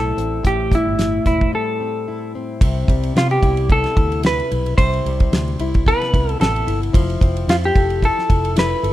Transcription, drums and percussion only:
0.18 closed hi-hat medium
0.45 kick loud
0.45 closed hi-hat medium
0.71 kick medium
0.71 closed hi-hat medium
0.99 snare medium
0.99 closed hi-hat medium
1.26 kick medium
1.26 closed hi-hat medium
1.41 kick medium
2.61 kick loud
2.61 ride medium
2.88 kick loud
2.88 ride medium
3.03 ride soft
3.16 snare loud
3.16 ride medium
3.31 ride soft
3.43 kick medium
3.43 ride medium
3.57 ride soft
3.70 kick medium
3.70 ride medium
3.84 snare soft
3.84 ride soft
3.97 kick loud
3.97 ride medium
4.12 ride soft
4.23 snare loud
4.23 ride medium
4.40 ride soft
4.52 ride medium
4.66 ride soft
4.78 kick loud
4.78 ride medium
4.94 ride soft
5.06 ride medium
5.20 kick medium
5.20 ride soft
5.33 snare loud
5.33 ride medium
5.48 ride soft
5.59 ride medium
5.74 kick medium
5.74 ride soft
5.86 kick medium
5.86 ride medium
6.02 snare soft
6.02 ride soft
6.14 kick medium
6.14 ride medium
6.29 ride soft
6.41 snare loud
6.41 ride medium
6.56 ride soft
6.68 ride medium
6.83 ride soft
6.94 kick loud
6.94 ride medium
7.10 ride soft
7.21 kick loud
7.21 ride medium
7.37 ride soft
7.49 snare loud
7.49 ride medium
7.64 ride soft
7.75 kick loud
7.75 ride medium
7.90 ride soft
8.02 kick medium
8.02 ride medium
8.19 snare soft
8.30 kick loud
8.30 ride medium
8.45 ride soft
8.56 snare loud
8.56 ride medium
8.84 ride medium

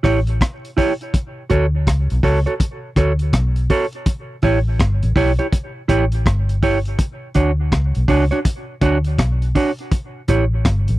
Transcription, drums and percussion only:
0.04 kick medium
0.04 cross-stick medium
0.04 open hi-hat medium
0.27 closed hi-hat medium
0.41 kick loud
0.41 cross-stick loud
0.41 closed hi-hat medium
0.65 closed hi-hat soft
0.78 kick medium
0.78 open hi-hat medium
1.01 closed hi-hat soft
1.14 kick loud
1.14 closed hi-hat medium
1.50 kick medium
1.50 closed hi-hat medium
1.87 kick loud
1.87 cross-stick loud
1.87 closed hi-hat medium
2.10 closed hi-hat soft
2.23 kick medium
2.23 open hi-hat medium
2.47 closed hi-hat soft
2.60 kick loud
2.60 closed hi-hat medium
2.96 kick loud
2.96 cross-stick medium
2.96 closed hi-hat medium
3.19 closed hi-hat soft
3.33 kick loud
3.33 cross-stick loud
3.33 closed hi-hat medium
3.56 closed hi-hat soft
3.70 kick medium
3.70 open hi-hat medium
3.92 closed hi-hat soft
4.06 kick loud
4.06 closed hi-hat medium
4.42 kick medium
4.42 open hi-hat soft
4.80 kick loud
4.80 cross-stick loud
4.80 closed hi-hat medium
5.03 closed hi-hat medium
5.16 kick medium
5.16 open hi-hat medium
5.39 closed hi-hat soft
5.53 kick medium
5.53 closed hi-hat medium
5.89 kick medium
5.89 closed hi-hat medium
6.12 closed hi-hat medium
6.26 kick loud
6.26 cross-stick loud
6.26 closed hi-hat medium
6.49 closed hi-hat soft
6.63 kick medium
6.63 open hi-hat medium
6.85 closed hi-hat soft
6.99 kick loud
6.99 closed hi-hat medium
7.34 kick medium
7.34 closed hi-hat medium
7.72 kick loud
7.72 cross-stick loud
7.72 closed hi-hat medium
7.95 closed hi-hat medium
8.08 kick loud
8.08 open hi-hat medium
8.31 closed hi-hat soft
8.45 kick loud
8.45 closed hi-hat medium
8.81 kick medium
8.81 closed hi-hat medium
9.04 closed hi-hat medium
9.19 kick loud
9.19 cross-stick loud
9.19 closed hi-hat medium
9.42 closed hi-hat soft
9.55 kick medium
9.55 open hi-hat medium
9.79 closed hi-hat soft
9.91 kick loud
9.91 closed hi-hat medium
10.28 kick medium
10.28 closed hi-hat medium
10.65 kick loud
10.65 cross-stick loud
10.65 closed hi-hat medium
10.88 closed hi-hat medium

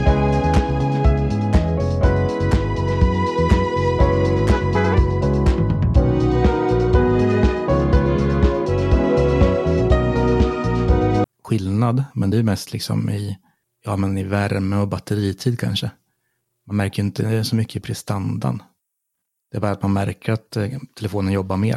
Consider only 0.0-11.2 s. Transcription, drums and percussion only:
0.07 kick medium
0.07 closed hi-hat medium
0.32 closed hi-hat medium
0.43 closed hi-hat soft
0.55 kick loud
0.55 snare loud
0.55 clap medium
0.68 closed hi-hat soft
0.80 closed hi-hat medium
0.92 snare soft
0.92 closed hi-hat soft
1.04 kick loud
1.04 closed hi-hat medium
1.17 closed hi-hat soft
1.30 closed hi-hat medium
1.41 closed hi-hat soft
1.54 kick loud
1.54 snare loud
1.54 clap medium
1.68 closed hi-hat soft
1.80 open hi-hat medium
1.91 closed hi-hat soft
2.03 kick loud
2.03 closed hi-hat medium
2.16 closed hi-hat soft
2.29 closed hi-hat medium
2.40 closed hi-hat soft
2.52 kick loud
2.52 snare loud
2.52 clap medium
2.76 closed hi-hat medium
2.88 snare soft
2.88 closed hi-hat soft
3.01 kick loud
3.01 closed hi-hat medium
3.14 closed hi-hat soft
3.26 closed hi-hat medium
3.38 closed hi-hat soft
3.50 kick loud
3.50 snare loud
3.50 clap medium
3.65 closed hi-hat soft
3.76 open hi-hat medium
3.87 closed hi-hat medium
4.00 kick loud
4.00 closed hi-hat medium
4.13 closed hi-hat soft
4.25 closed hi-hat medium
4.36 closed hi-hat soft
4.48 kick loud
4.48 snare loud
4.48 clap medium
4.61 closed hi-hat soft
4.73 closed hi-hat medium
4.84 closed hi-hat medium
4.97 kick loud
4.97 closed hi-hat medium
5.10 closed hi-hat soft
5.22 closed hi-hat medium
5.33 closed hi-hat soft
5.46 kick loud
5.46 snare medium
5.46 clap medium
5.58 high tom medium
5.70 mid tom medium
5.83 floor tom medium
5.95 kick loud
5.95 closed hi-hat medium
6.20 closed hi-hat medium
6.32 closed hi-hat soft
6.45 kick loud
6.45 snare loud
6.69 closed hi-hat medium
6.80 closed hi-hat soft
6.93 kick loud
6.93 closed hi-hat medium
7.19 closed hi-hat medium
7.30 closed hi-hat soft
7.43 kick loud
7.43 snare loud
7.57 closed hi-hat soft
7.69 open hi-hat medium
7.80 closed hi-hat soft
7.93 kick loud
7.93 closed hi-hat medium
8.06 closed hi-hat soft
8.18 closed hi-hat medium
8.30 closed hi-hat soft
8.43 kick loud
8.43 snare loud
8.54 closed hi-hat soft
8.66 closed hi-hat medium
8.78 snare soft
8.78 closed hi-hat medium
8.91 kick medium
8.91 closed hi-hat medium
9.17 closed hi-hat medium
9.28 closed hi-hat soft
9.41 kick loud
9.41 snare loud
9.54 closed hi-hat soft
9.67 open hi-hat medium
9.78 closed hi-hat soft
9.90 kick medium
9.90 closed hi-hat medium
10.16 closed hi-hat medium
10.27 closed hi-hat soft
10.40 kick loud
10.40 snare loud
10.52 closed hi-hat soft
10.64 closed hi-hat medium
10.75 snare soft
10.75 closed hi-hat medium
10.88 kick loud
10.88 closed hi-hat medium
11.02 closed hi-hat soft
11.14 closed hi-hat medium

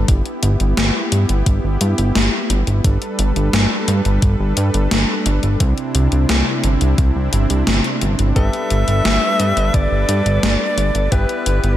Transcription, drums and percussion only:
0.08 kick loud
0.08 closed hi-hat medium
0.26 closed hi-hat soft
0.43 closed hi-hat medium
0.60 closed hi-hat medium
0.77 snare loud
0.77 closed hi-hat medium
1.12 closed hi-hat medium
1.29 closed hi-hat medium
1.46 kick loud
1.46 closed hi-hat medium
1.81 closed hi-hat medium
1.98 closed hi-hat medium
2.15 snare loud
2.15 closed hi-hat medium
2.50 closed hi-hat medium
2.67 closed hi-hat medium
2.84 kick loud
2.84 closed hi-hat medium
3.02 closed hi-hat soft
3.19 closed hi-hat medium
3.36 closed hi-hat medium
3.53 snare loud
3.53 closed hi-hat medium
3.88 closed hi-hat medium
4.05 closed hi-hat medium
4.22 kick loud
4.22 closed hi-hat medium
4.57 closed hi-hat medium
4.74 closed hi-hat medium
4.91 snare loud
4.91 closed hi-hat medium
5.26 closed hi-hat medium
5.43 closed hi-hat medium
5.60 kick loud
5.60 closed hi-hat medium
5.78 closed hi-hat soft
5.95 closed hi-hat medium
6.12 closed hi-hat medium
6.29 snare loud
6.29 closed hi-hat medium
6.64 closed hi-hat medium
6.81 closed hi-hat soft
6.98 kick loud
6.98 closed hi-hat medium
7.33 closed hi-hat medium
7.50 closed hi-hat medium
7.67 snare loud
7.67 closed hi-hat medium
7.84 closed hi-hat soft
8.01 closed hi-hat medium
8.19 closed hi-hat medium
8.36 kick loud
8.36 closed hi-hat medium
8.53 closed hi-hat soft
8.70 closed hi-hat medium
8.88 closed hi-hat soft
9.05 snare loud
9.05 closed hi-hat medium
9.40 closed hi-hat medium
9.57 closed hi-hat soft
9.74 kick loud
9.74 closed hi-hat medium
10.09 closed hi-hat medium
10.26 closed hi-hat soft
10.43 snare loud
10.43 closed hi-hat medium
10.78 closed hi-hat medium
10.95 closed hi-hat soft
11.12 kick loud
11.12 closed hi-hat medium
11.29 closed hi-hat soft
11.46 closed hi-hat medium
11.64 closed hi-hat soft

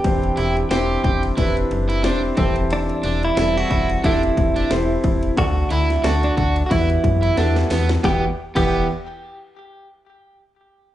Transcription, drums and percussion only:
0.04 kick loud
0.04 ride medium
0.23 ride soft
0.37 ride medium
0.57 ride soft
0.71 snare loud
0.71 ride medium
1.04 kick medium
1.04 ride soft
1.23 ride soft
1.38 kick medium
1.38 ride medium
1.57 ride soft
1.71 ride medium
1.90 ride soft
2.04 snare loud
2.04 ride medium
2.37 kick loud
2.37 ride medium
2.56 ride soft
2.70 ride medium
2.89 ride soft
3.03 ride medium
3.23 ride soft
3.37 snare loud
3.37 ride medium
3.71 kick medium
3.71 ride soft
3.90 ride soft
4.04 kick medium
4.04 ride medium
4.23 ride soft
4.37 kick medium
4.37 ride medium
4.56 ride soft
4.71 snare loud
4.71 ride medium
5.04 kick loud
5.04 ride medium
5.23 ride soft
5.37 kick loud
5.37 ride medium
5.70 ride medium
5.90 snare soft
5.90 ride soft
6.04 snare loud
6.04 ride medium
6.23 ride soft
6.37 kick medium
6.37 ride soft
6.56 ride soft
6.71 kick medium
6.71 ride medium
6.90 ride soft
7.04 kick medium
7.04 ride medium
7.23 ride soft
7.37 snare medium
7.37 ride medium
7.56 snare medium
7.56 ride soft
7.70 snare loud
7.70 open hi-hat medium
7.70 ride medium
7.89 snare loud
7.89 ride soft
8.04 kick loud
8.04 snare medium
8.56 kick loud
8.56 crash medium

